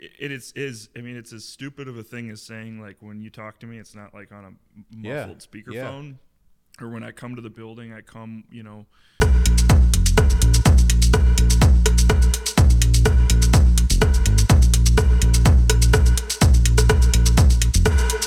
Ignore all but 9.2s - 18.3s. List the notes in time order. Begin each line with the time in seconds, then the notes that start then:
Already playing: A#1
9.22 kick, cross-stick, shaker
9.46 A#1, closed hi-hat
9.58 shaker
9.70 kick, shaker
9.94 F1, closed hi-hat
10.06 closed hi-hat, shaker
10.18 kick, cross-stick, shaker
10.30 shaker
10.42 A#1, closed hi-hat
10.54 shaker
10.66 A#1, kick, shaker
10.78 shaker
10.90 closed hi-hat
11.02 shaker
11.14 kick, cross-stick, shaker
11.38 A#1, closed hi-hat
11.50 shaker
11.62 kick, shaker
11.86 cross-stick, closed hi-hat
11.98 shaker
12.10 kick, cross-stick, shaker
12.22 shaker
12.34 closed hi-hat
12.46 shaker
12.58 A#1, kick, shaker
12.70 shaker
12.82 closed hi-hat
12.94 shaker
13.06 kick, cross-stick, shaker
13.30 A#1, closed hi-hat
13.42 shaker
13.54 kick, shaker
13.78 closed hi-hat
13.90 F1, shaker
14.02 kick, cross-stick, shaker
14.14 shaker
14.26 G#1, closed hi-hat
14.38 shaker
14.50 A#1, kick, shaker
14.62 shaker
14.74 closed hi-hat
14.86 shaker
14.98 kick, cross-stick, shaker
15.22 A#1, closed hi-hat
15.34 shaker
15.46 kick, shaker
15.70 cross-stick, closed hi-hat
15.82 shaker
15.94 kick, cross-stick, shaker
16.06 shaker
16.17 closed hi-hat
16.30 shaker
16.42 A#1, kick, shaker
16.54 shaker
16.66 closed hi-hat
16.78 cross-stick, shaker
16.90 kick, cross-stick, shaker
17.02 shaker
17.14 A#1, closed hi-hat
17.26 shaker
17.38 kick, shaker
17.50 shaker
17.62 closed hi-hat
17.74 F1, shaker
17.86 D#2, kick, cross-stick, shaker
17.98 shaker
18.10 closed hi-hat
18.22 shaker